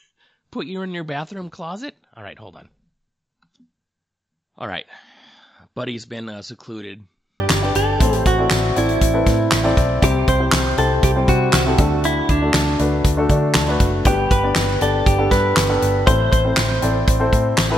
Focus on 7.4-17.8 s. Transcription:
Already playing: grand piano G2 G3 D4 G4 B4 D5 E5, clean electric guitar G4
7.49 fingered electric bass G1, snare, clap, closed hi-hat
7.62 grand piano D4 G4 B4 D5
7.75 fingered electric bass G1, clean electric guitar A4, closed hi-hat
8.00 fingered electric bass A1, grand piano A2 C4 E4 A4 C5, kick, closed hi-hat
8.13 closed hi-hat
8.25 fingered electric bass A1, clean electric guitar F#4, kick, closed hi-hat
8.38 grand piano C4 E4 A4 D5
8.50 fingered electric bass A1, snare, clap, closed hi-hat
8.76 fingered electric bass A1, grand piano C4 E4 A4 D5, clean electric guitar E4, closed hi-hat
8.89 closed hi-hat
9.01 fingered electric bass A1, kick, closed hi-hat
9.14 grand piano C4 E4 A4 B4
9.26 fingered electric bass A2, kick, snare, closed hi-hat
9.52 fingered electric bass A1, snare, clap, closed hi-hat
9.64 grand piano C4 E4 A4 D5
9.77 fingered electric bass B1, kick, closed hi-hat
10.02 fingered electric bass C2, grand piano C3 C4 E4 G4 C5, clean electric guitar G4, kick, closed hi-hat
10.28 fingered electric bass C2, clean electric guitar C5, kick, closed hi-hat
10.39 grand piano C4 E4 G4 C5
10.52 fingered electric bass C2, snare, clap, closed hi-hat
10.78 fingered electric bass C2, grand piano C4 E4 G4 C5, clean electric guitar A4, closed hi-hat
11.03 fingered electric bass C2, clean electric guitar G4, kick, closed hi-hat
11.16 grand piano G3 C4 E4 C5
11.28 fingered electric bass C3, clean electric guitar F#4, kick, closed hi-hat
11.53 fingered electric bass C2, snare, clap, closed hi-hat
11.66 grand piano C4 E4 G4 A4
11.78 fingered electric bass D2, grand piano D3 A3 D4 F#4 A4, kick, closed hi-hat
12.04 clean electric guitar E4, closed hi-hat
12.29 fingered electric bass D2, clean electric guitar D4, kick, closed hi-hat
12.42 grand piano A3 D4 F#4 A4
12.54 fingered electric bass D2, snare, clap, closed hi-hat
12.79 fingered electric bass D2, grand piano A3 D4 F#4 B4, closed hi-hat
13.04 fingered electric bass D2, kick, closed hi-hat
13.17 grand piano A3 D4 F#4 A4
13.29 fingered electric bass D3, grand piano D5, kick, closed hi-hat
13.54 fingered electric bass D2, grand piano A5, snare, clap, closed hi-hat
13.68 grand piano A3 D4 F#4 B4
13.80 fingered electric bass F#1, kick, closed hi-hat
14.05 fingered electric bass G1, grand piano G2 B3 D4 G4 B4, clean electric guitar G4, kick, closed hi-hat
14.31 fingered electric bass G1, clean electric guitar B4, kick, closed hi-hat
14.43 grand piano B3 D4 G4 D5
14.55 fingered electric bass G1, snare, clap, closed hi-hat
14.81 fingered electric bass G1, grand piano B3 D4 G4 D5, clean electric guitar A4, closed hi-hat
15.06 fingered electric bass G1, clean electric guitar G4, kick, closed hi-hat
15.18 grand piano B3 D4 G4 A4
15.31 fingered electric bass G2, clean electric guitar B4, kick, snare, closed hi-hat
15.57 fingered electric bass G1, snare, clap, closed hi-hat
15.69 grand piano B3 D4 G4 A4
15.82 fingered electric bass G1, closed hi-hat
16.06 fingered electric bass A1, grand piano A2 C4 E4 A4 C5, clean electric guitar C5, kick, closed hi-hat
16.32 fingered electric bass A1, clean electric guitar C5, kick, closed hi-hat
16.45 grand piano C4 E4 A4 C5
16.57 fingered electric bass A1, snare, clap, closed hi-hat
16.82 fingered electric bass A1, grand piano C4 E4 A4 D5, closed hi-hat
17.07 fingered electric bass A1, kick, closed hi-hat
17.20 grand piano C4 E4 A4 C5
17.33 fingered electric bass A2, kick, closed hi-hat
17.58 fingered electric bass A1, snare, clap, closed hi-hat
17.70 grand piano C4 E4 A4 B4

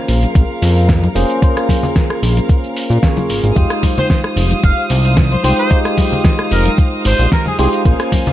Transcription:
Already playing: tine electric piano A#3 C#4 F4 G#4 C5, violin section A#4 F5
0.08 analog synth bass A#1, open hi-hat, shaker
0.23 closed hi-hat, high conga, shaker
0.35 analog synth bass A#1, kick, closed hi-hat, shaker
0.62 analog synth bass F2, open hi-hat, shaker
0.77 shaker
0.89 kick, snare, closed hi-hat, shaker
1.03 high conga, shaker
1.15 analog synth bass F1, tine electric piano A#3 C#4 F4 G#4 C5, open hi-hat, shaker
1.30 closed hi-hat, shaker
1.41 tine electric piano A#3 C#4 F4 G#4 C5, kick, closed hi-hat, shaker
1.57 cross-stick, closed hi-hat, shaker
1.69 kick, open hi-hat, high conga, shaker
1.83 low conga, shaker
1.96 kick, snare, closed hi-hat, shaker
2.10 cross-stick
2.23 analog synth bass A#1, open hi-hat, shaker
2.37 closed hi-hat, high conga, shaker
2.49 kick, closed hi-hat, shaker
2.64 shaker
2.77 open hi-hat, shaker
2.90 analog synth bass A#2, shaker
3.02 tine electric piano A#3 C#4 F4 G#4 C#5, kick, snare, closed hi-hat, shaker
3.17 high conga, low conga, shaker
3.29 analog synth bass G#1, open hi-hat, shaker
3.44 analog synth bass G#1, closed hi-hat, shaker
3.55 analog synth bass F1, tine electric piano G#3 D#4 F4 G4 C5, violin section C5 F5 D#6, kick, closed hi-hat, shaker
3.70 cross-stick, closed hi-hat, shaker
3.83 kick, open hi-hat, high conga, shaker
3.97 trumpet section C5, low conga, shaker
4.10 trumpet section C5, kick, snare, closed hi-hat, shaker
4.24 cross-stick
4.36 analog synth bass F1, open hi-hat, shaker
4.51 closed hi-hat, high conga, shaker
4.63 analog synth bass F1, trumpet section F5, kick, closed hi-hat, shaker
4.90 analog synth bass C2, open hi-hat, shaker
5.05 shaker
5.17 kick, snare, closed hi-hat, shaker
5.31 trumpet section C5, high conga, shaker
5.43 analog synth bass C2, tine electric piano G#3 D#4 F4 G4 C5, trumpet section C5, open hi-hat, shaker
5.58 trumpet section C5, closed hi-hat, shaker
5.69 tine electric piano G#3 D#4 F4 G4 C5, kick, closed hi-hat, shaker
5.85 cross-stick, closed hi-hat, shaker
5.98 kick, open hi-hat, high conga, shaker
6.12 low conga, shaker
6.25 kick, snare, closed hi-hat, shaker
6.39 cross-stick
6.51 analog synth bass F1, trumpet section A#4, open hi-hat, shaker
6.65 closed hi-hat, high conga, shaker
6.78 kick, closed hi-hat, shaker
7.05 analog synth bass G#1, trumpet section C5, open hi-hat, shaker
7.19 analog synth bass A#1, shaker
7.32 trumpet section A#4, kick, snare, closed hi-hat, shaker
7.46 trumpet section G#4, high conga, low conga, shaker
7.58 analog synth bass C2, tine electric piano G#3 D#4 F4 G4 C5, trumpet section G#4, open hi-hat, shaker
7.73 closed hi-hat, shaker
7.85 analog synth bass A#1, tine electric piano A#3 C#4 F4 G#4 C5, violin section A#4 G#5, kick, closed hi-hat, shaker
8.00 cross-stick, closed hi-hat, shaker
8.12 kick, open hi-hat, high conga, shaker
8.27 low conga, shaker

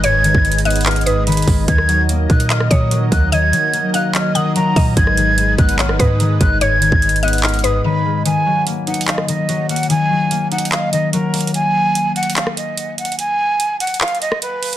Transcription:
Already playing: harp D#3 G#3 B3 D#4, analog synth pad G#3 D#4 B4 D#5
0.04 808-style bass F#1, harp G#2, synth pluck C#5, flute G#6, closed hi-hat
0.19 808-style bass G#1
0.24 harp D#3, closed hi-hat
0.34 808-style bass G#1, kick
0.45 harp G#3, closed hi-hat
0.52 closed hi-hat
0.58 closed hi-hat
0.65 harp B3, synth pluck D#5, flute F#6, closed hi-hat
0.70 closed hi-hat
0.76 closed hi-hat
0.81 closed hi-hat
0.86 harp D#4, flute F6, clap, closed hi-hat
0.91 closed hi-hat
0.96 closed hi-hat
1.01 closed hi-hat
1.06 harp G#2, synth pluck B4, flute D#6, closed hi-hat
1.27 harp D#3, flute B5, closed hi-hat
1.32 closed hi-hat
1.37 closed hi-hat
1.42 closed hi-hat
1.48 808-style bass G#1, harp G#3, kick, open hi-hat
1.68 808-style bass D#2, harp D#3, analog synth pad F#3 A#4 D#5, flute G#6, kick, closed hi-hat
1.78 cross-stick
1.89 harp F#3, closed hi-hat
2.09 harp A#3, closed hi-hat
2.30 808-style bass A#2, harp D#4, flute F#6, kick, closed hi-hat
2.40 closed hi-hat
2.50 harp D#5, synth pluck D#5, flute F6, clap, closed hi-hat
2.60 cross-stick
2.71 808-style bass A#2, harp D#3, synth pluck C#5, flute D#6, kick, closed hi-hat
2.91 harp F#3, closed hi-hat
3.12 808-style bass D#2, harp A#3, flute F#6, kick, closed hi-hat
3.32 harp D#3, synth pluck D#5, flute G#6, closed hi-hat
3.53 harp F#3, 808-style bass F#3, closed hi-hat
3.73 harp A#3, closed hi-hat
3.94 harp D#4, synth pluck F5, flute F#6, closed hi-hat
4.14 harp D#5, flute F6, clap, closed hi-hat
4.35 harp D#3, synth pluck F#5, flute D#6, closed hi-hat
4.55 harp F#3, flute A#5, closed hi-hat
4.76 808-style bass A#2, harp A#3, synth pluck D#5, kick, open hi-hat
4.97 808-style bass G#1, harp G#2, analog synth pad G#3 D#4 B4, flute G#6, kick, closed hi-hat
5.07 cross-stick
5.17 harp D#3, closed hi-hat
5.38 harp G#3, closed hi-hat
5.58 808-style bass G#1, harp B3, flute F#6, kick, closed hi-hat
5.69 closed hi-hat
5.79 808-style bass A#1, harp D#4, synth pluck C#5, flute F6, clap, closed hi-hat
5.89 808-style bass G#1, cross-stick
5.99 808-style bass G#2, harp G#2, synth pluck B4, flute D#6, kick, closed hi-hat
6.20 harp D#3, closed hi-hat
6.41 808-style bass G#1, harp G#3, flute F#6, kick, closed hi-hat
6.61 808-style bass F#1, harp G#2, synth pluck C#5, flute G#6, closed hi-hat
6.77 808-style bass G#1
6.82 harp D#3, closed hi-hat
6.92 808-style bass G#1, kick
7.02 harp G#3, closed hi-hat
7.09 closed hi-hat
7.16 closed hi-hat
7.23 harp B3, synth pluck D#5, flute F#6, closed hi-hat
7.28 closed hi-hat
7.33 closed hi-hat
7.38 closed hi-hat
7.43 harp D#4, flute F6, clap, closed hi-hat
7.49 closed hi-hat
7.54 closed hi-hat
7.59 closed hi-hat
7.64 harp G#2, synth pluck B4, flute D#6, closed hi-hat
7.84 harp D#3, flute B5
8.05 harp G#3
8.26 harp D#3, flute G#5, closed hi-hat
8.46 harp F#3
8.67 harp A#3, closed hi-hat
8.87 harp D#4, flute F#5, closed hi-hat
8.94 closed hi-hat
9.01 closed hi-hat
9.08 harp D#5, flute F5, clap, closed hi-hat
9.18 cross-stick
9.28 harp D#3, flute D#5, closed hi-hat
9.49 harp F#3, closed hi-hat
9.69 harp A#3, flute F#5, closed hi-hat
9.76 closed hi-hat
9.83 closed hi-hat
9.90 harp D#3, flute G#5, closed hi-hat
10.10 harp F#3
10.31 harp A#3, closed hi-hat
10.52 harp D#4, flute F#5, closed hi-hat
10.58 closed hi-hat
10.65 closed hi-hat
10.72 harp D#5, flute F5, clap, closed hi-hat
10.93 harp D#3, flute D#5, closed hi-hat
11.13 harp F#3, flute A#4, closed hi-hat
11.34 harp A#3, closed hi-hat, open hi-hat
11.41 closed hi-hat
11.47 closed hi-hat
11.54 flute G#5, closed hi-hat
11.95 closed hi-hat
12.16 flute F#5, closed hi-hat
12.23 closed hi-hat
12.30 closed hi-hat
12.36 flute F5, clap, closed hi-hat
12.47 cross-stick
12.57 flute D#5, closed hi-hat
12.77 closed hi-hat
12.98 flute F#5, closed hi-hat
13.05 closed hi-hat
13.12 closed hi-hat
13.19 flute G#5, closed hi-hat
13.60 closed hi-hat
13.80 flute F#5, closed hi-hat
13.87 closed hi-hat
13.94 closed hi-hat
14.01 flute F5, clap, closed hi-hat
14.08 closed hi-hat
14.15 closed hi-hat
14.21 flute D#5, closed hi-hat
14.32 cross-stick
14.42 flute B4, closed hi-hat
14.63 closed hi-hat, open hi-hat
14.73 closed hi-hat

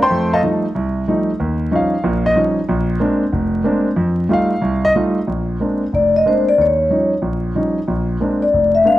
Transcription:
0.02 grand piano C5 G5 A5 C6
0.10 grand piano F2 A3
0.33 grand piano A4 D#5 F5 A5
0.43 grand piano F3 G3 A3 D#4
0.75 grand piano C2
1.08 grand piano F3 G3 A3 D#4
1.40 grand piano D#2
1.71 grand piano F3 G3 C#4 D#4
1.76 grand piano F5
2.04 grand piano A#1 A#2
2.26 grand piano D#5
2.36 grand piano F3 G3 C#4 D#4
2.69 grand piano A#1
3.00 grand piano G#3 A#3 C4 D4
3.33 grand piano F1
3.64 grand piano G#3 A#3 C4 D4
3.96 grand piano F2
4.29 grand piano G3 A3 D#4 F4
4.33 grand piano F5
4.62 grand piano C2
4.85 grand piano D#5
4.96 grand piano G3 A3 D#4 F4
5.27 grand piano A#1
5.60 grand piano G#3 A#3 C4 D4
5.93 grand piano F1, vibraphone D5
6.16 vibraphone D#5
6.26 grand piano G#3 A#3 C4 D4, vibraphone C5
6.49 vibraphone D5
6.58 grand piano D#2, vibraphone C#5
6.90 grand piano F3 G3 C#4 D#4
7.22 grand piano A#1
7.55 grand piano F3 G3 C#4 D#4
7.88 grand piano A#1
8.21 grand piano G#3 A#3 C4 D4
8.42 vibraphone D5
8.53 grand piano F1
8.75 vibraphone E5
8.84 grand piano G#3 A#3 C4 D4, vibraphone F5

